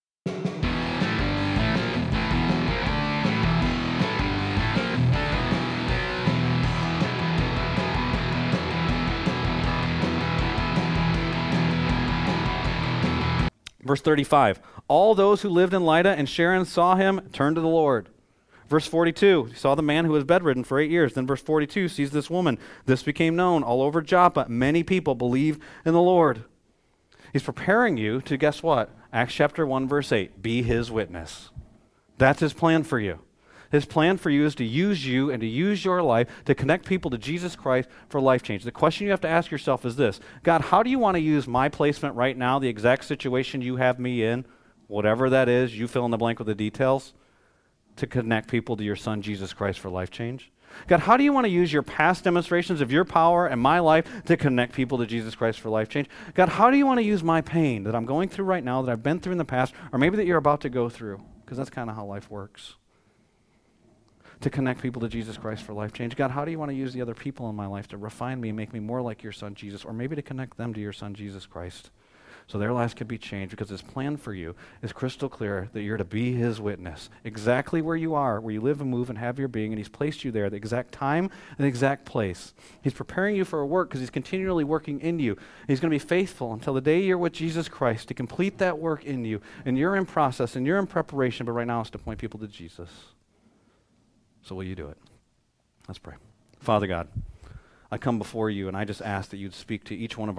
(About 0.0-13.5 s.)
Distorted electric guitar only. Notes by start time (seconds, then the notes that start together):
0.63 E2 B2 E3
1.01 A2 E3 A3
1.19 G2 D3 G3
1.58 A2 E3 A3
1.75 A#2 F3 A#3
1.93 E2 B2
2.13 A2 E3 A3
2.31 E2 B2 E3
2.68 A#2 F3 A#3
2.86 D3 A3 D4
3.24 A2 E3 A3
3.43 E2 B2 E3
3.61 E2 B2 E3
4.00 A2 E3 A3
4.19 G2 D3 G3
4.57 A2 E3 A3
4.75 A#2 F3 A#3
4.94 E2 B2
5.12 D3 A3 D4
5.32 E2 B2 E3
5.88 B2 F#3 B3
6.25 E2 B2 E3
6.63 E2 B2 E3
6.82 B2 E3
7.01 E2 B2 E3
7.20 E2 B2 E3
7.39 E2 B2 E3
7.58 E2 B2 E3
7.77 E2 B2 E3
7.95 B2 E3
8.13 E2 B2 E3
8.32 B2 E3
8.50 E2 B2 E3
8.70 E2 B2 E3
8.88 E2 B2 E3
9.07 E2 B2 E3
9.25 E2 B2 E3
9.45 B2 E3
9.62 E2 B2 E3
9.81 B2 E3
10.00 E2 B2 E3
10.19 E2 B2 E3
10.38 E2 B2 E3
10.55 E2 B2 E3
10.75 E2 B2 E3
10.93 B2 E3
11.13 E2 B2 E3
11.33 B2 E3
11.51 E2 B2 E3
11.70 E2 B2 E3
11.87 E2 B2 E3
12.08 E2 B2 E3
12.26 E2 B2 E3
12.46 B2 E3
12.64 E2 B2 E3
12.83 B2 E3
13.01 E2 B2 E3
13.20 E2 B2 E3
13.39 E2 B2
13.43 E3